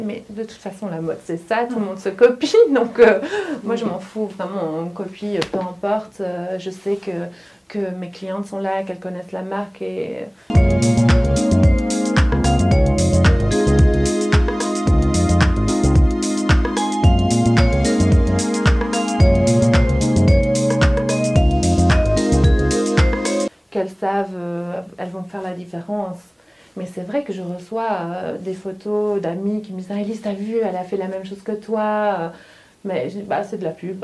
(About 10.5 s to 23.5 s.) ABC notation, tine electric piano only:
X:1
M:4/4
L:1/16
Q:"Swing 16ths" 1/4=111
K:Db
V:1 name="Tine electric piano"
[C,A,B,F]6 [A,B,CE]6- [A,B,CE] [A,B,CF]3 | [C,A,EF]6 [A,CEF]8- [A,CEF]2 | [A,CEF]6 [A,CEF]8- [A,CEF]2 | [A,B,CF]6 [A,B,CE]8- [A,B,CE]2 |
[C,A,B,F]6 [C,A,B,E]8- [C,A,B,E]2 | [A,CEF]6 [A,CEF]8- [A,CEF]2 |]